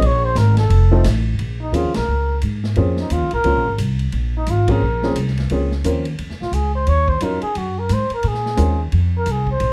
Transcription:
0.01 A#1, ride
0.06 C#5
0.25 C5
0.35 G#1 A#4, snare, hi-hat pedal, ride
0.57 A4, snare, ride
0.70 F1, ride
0.91 F3 A3 C4 D#4 A4
1.04 A1, snare, hi-hat pedal, ride
1.39 A#1, ride
1.61 D#4
1.72 D#2 F3 A#3 C4 C#4 F4 G#4, hi-hat pedal, ride
1.84 C#2
1.94 A#1 A#4, snare, ride
2.08 C#2
2.42 G#2, hi-hat pedal, ride
2.64 snare
2.76 F2 F3 A#3 C4 C#4 G#4, ride
2.97 D#4, snare
3.10 D#2 F4, hi-hat pedal, ride
3.21 C#2
3.31 A#1 A#4, ride
3.44 C#2 F3 A#3 C4 C#4 F4, ride
3.56 A#1
3.67 G#1
3.78 C2, hi-hat pedal, ride
3.99 ride
4.12 A#1, ride
4.37 D#4
4.46 G#1, hi-hat pedal, ride
4.51 F4
4.68 F3 A#3 C4 C#4 G#4 A#4, kick, ride
4.81 A#1
5.03 F3 A#3 C4 C#4 G#4, snare
5.16 C2, hi-hat pedal, ride
5.27 snare
5.37 snare, ride
5.50 C#2 F3 A#3 C4 C#4 G#4, ride
5.71 snare
5.84 D#2 F3 A#3 C4 C#4 A#4, hi-hat pedal, ride
6.05 ride
6.18 F2, ride
6.30 C#2, snare
6.41 A#1 F4, snare
6.51 C#2 G#4, hi-hat pedal, ride
6.75 C5
6.87 D#2 C#5, ride
7.08 C5, kick
7.20 F2 F#3 C#4 D#4 F4 A#4, hi-hat pedal, ride
7.42 G#4, muted upright bass stroke, ride
7.55 F#2 F#4, ride
7.79 A#4
7.89 G#2, hi-hat pedal, ride
7.94 C5
8.10 A#4, muted upright bass stroke, ride
8.23 A#2, ride
8.28 G#4
8.34 snare
8.46 snare
8.57 D#2 G#3 C4 C#4 F4 A#4, hi-hat pedal, ride
8.92 F2, ride
9.18 A#4
9.26 C2, hi-hat pedal, ride
9.31 G#4
9.47 kick
9.52 C5
9.60 A#1, ride

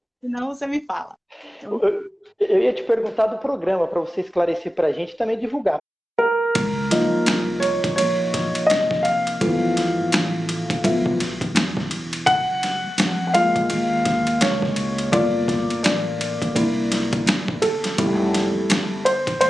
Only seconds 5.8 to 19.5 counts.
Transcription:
6.18 A#4
6.55 C#2, kick, ride
6.91 F3 A#3 D#4, snare, ride
7.13 muted upright bass stroke
7.26 C2, snare, hi-hat pedal, ride
7.60 C#5, ride
7.84 muted upright bass stroke, kick, ride
7.96 A#1 C#5, ride
8.34 kick, snare, ride
8.55 ride
8.67 F1 D#5, hi-hat pedal, ride
8.71 snare
8.91 kick, snare
9.03 F5, ride
9.27 ride
9.41 G1 E3 F3 A3 B3, kick, ride
9.77 snare, ride
9.98 muted upright bass stroke
10.12 A1, snare, hi-hat pedal, ride
10.49 ride
10.70 muted upright bass stroke, kick, ride
10.84 B1 F3 A3 B3 E5, kick, ride
11.06 kick
11.20 snare, ride
11.41 kick, ride
11.55 E1, snare, hi-hat pedal, ride
11.77 kick, snare
11.91 ride
12.13 ride
12.26 F#1 F#5, kick, ride
12.63 snare, ride
12.84 muted upright bass stroke
12.98 F2, snare, hi-hat pedal, ride
13.27 F#5
13.33 G#3 A#3 F4 F5, ride
13.56 muted upright bass stroke, kick, ride
13.70 D#2, ride
14.05 kick, snare, ride
14.27 ride
14.41 C#2 C#5, snare, hi-hat pedal, ride
14.62 kick, snare
14.76 ride
14.98 ride
15.12 G1 A3 A#3 F4 D5, kick, ride
15.48 kick, snare, ride
15.70 muted upright bass stroke, ride
15.83 A1 D5, snare, hi-hat pedal, ride
16.21 ride
16.42 muted upright bass stroke, kick, ride
16.55 C2 A#3 D4 E4, kick, ride
16.92 snare, ride
17.13 kick, ride
17.26 G1, snare, hi-hat pedal, ride
17.48 kick
17.62 A4, ride
17.84 snare, ride
17.98 F1 G3 A3 E4, kick, ride
18.34 snare, ride
18.55 muted upright bass stroke
18.70 G1, snare, hi-hat pedal, ride
19.05 C5, ride
19.27 muted upright bass stroke, kick, ride
19.41 A1 C5, ride

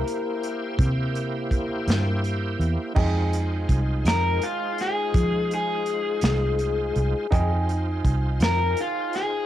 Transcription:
Already playing: A#3 E4 G4 A#4 C5
0.07 closed hi-hat
0.43 closed hi-hat
0.79 C3, kick, closed hi-hat
1.15 closed hi-hat
1.51 kick, closed hi-hat
1.88 G2, snare, closed hi-hat
2.24 closed hi-hat
2.59 E2, closed hi-hat
2.94 F2 G#3 D#4 F4 G#4 C5 G5, kick, crash
3.33 closed hi-hat
3.69 C2, kick, closed hi-hat
4.05 F2 A#4, snare, closed hi-hat
4.42 F4, closed hi-hat
4.78 G#4, snare, closed hi-hat
5.14 F3, kick, closed hi-hat
5.51 G#4, closed hi-hat
5.86 closed hi-hat
6.21 C2, snare, closed hi-hat
6.59 closed hi-hat
6.96 C2, closed hi-hat
7.31 F2 D#4 F4 G#4 C5 G5, kick, closed hi-hat
7.69 closed hi-hat
8.05 C2, kick, closed hi-hat
8.40 F2, snare, closed hi-hat
8.44 A#4
8.77 F4, closed hi-hat
9.13 G#4, snare, closed hi-hat

